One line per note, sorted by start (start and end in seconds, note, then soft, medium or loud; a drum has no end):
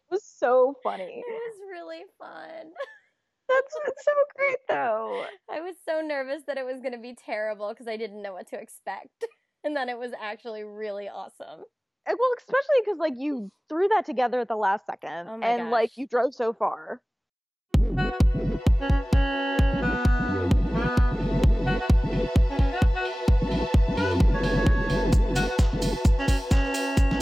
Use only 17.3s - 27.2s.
17.74 18.09 F#1 medium
17.74 27.22 F#4 medium
17.74 kick loud
17.97 18.06 F#4 medium
17.97 27.22 B4 medium
17.97 open hi-hat medium
18.04 27.22 E5 medium
18.11 18.17 F#4 medium
18.20 kick loud
18.34 18.55 F#1 medium
18.44 open hi-hat medium
18.61 27.22 A5 medium
18.67 kick loud
18.81 18.86 C#4 medium
18.90 18.99 C#4 medium
18.90 kick medium
18.90 open hi-hat medium
19.13 19.78 C#4 medium
19.13 kick loud
19.36 open hi-hat medium
19.59 kick loud
19.73 19.94 A1 medium
19.82 20.47 B3 medium
19.82 open hi-hat loud
20.05 kick loud
20.19 20.27 A1 loud
20.28 20.50 F#2 medium
20.28 open hi-hat loud
20.51 20.86 A1 medium
20.51 kick loud
20.74 21.11 B3 medium
20.74 open hi-hat loud
20.97 kick loud
21.11 21.42 F#1 medium
21.20 open hi-hat loud
21.43 21.78 F#1 medium
21.43 kick loud
21.67 21.75 F#4 medium
21.67 open hi-hat loud
21.80 21.86 F#4 medium
21.90 kick loud
22.03 22.24 F#1 medium
22.13 open hi-hat loud
22.36 kick loud
22.50 22.56 C#4 medium
22.59 22.68 C#4 medium
22.59 kick medium
22.59 open hi-hat loud
22.73 22.83 F#4 medium
22.82 kick loud
22.95 23.06 F#4 medium
23.05 open hi-hat loud
23.28 kick loud
23.42 23.63 A1 medium
23.51 open hi-hat loud
23.74 kick loud
23.88 23.96 A1 medium
23.97 24.19 F#2 medium
23.97 24.12 B4 medium
23.97 open hi-hat loud
24.11 open hi-hat medium
24.20 24.65 F#1 medium
24.20 kick loud
24.34 24.40 C#5 medium
24.43 24.52 C#5 medium
24.43 open hi-hat loud
24.57 25.03 C#5 medium
24.66 24.88 E1 medium
24.66 kick loud
24.90 25.11 F#1 medium
24.90 open hi-hat loud
25.13 25.47 F#1 medium
25.13 kick loud
25.13 shaker medium
25.36 25.45 F#4 medium
25.36 snare soft
25.36 open hi-hat medium
25.36 shaker medium
25.50 25.56 F#4 medium
25.59 kick loud
25.59 snare loud
25.59 shaker medium
25.73 25.94 F#1 medium
25.82 open hi-hat loud
25.82 shaker medium
26.05 kick loud
26.05 shaker medium
26.19 26.25 C#4 medium
26.19 snare soft
26.28 26.37 C#4 medium
26.28 kick medium
26.28 open hi-hat medium
26.28 shaker medium
26.51 27.17 C#4 medium
26.51 kick loud
26.51 snare loud
26.51 shaker medium
26.65 snare soft
26.74 open hi-hat medium
26.74 shaker medium
26.97 kick loud
26.97 shaker medium
27.11 27.22 A1 medium
27.11 snare medium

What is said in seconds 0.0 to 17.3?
It was so funny. It was really fun. That's it's so great though. I was so nervous that it was going to be terrible because I didn't know what to expect. And then it was actually really awesome. And, well, especially because like you threw that together at the last second, Oh and like you drove so far.